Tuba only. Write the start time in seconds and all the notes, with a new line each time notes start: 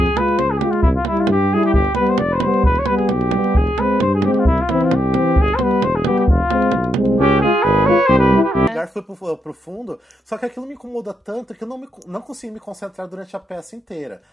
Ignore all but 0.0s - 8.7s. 0.39 C#2
0.83 C2
1.29 G2
1.74 G1
2.20 F1
2.65 E1
3.11 B1
3.55 F1
4.02 G2
4.47 C2
4.92 C2
5.37 G1
5.82 E1
6.28 F1
6.73 B1
6.96 C2
7.19 C#2
7.64 G#1
8.09 C2
8.55 C2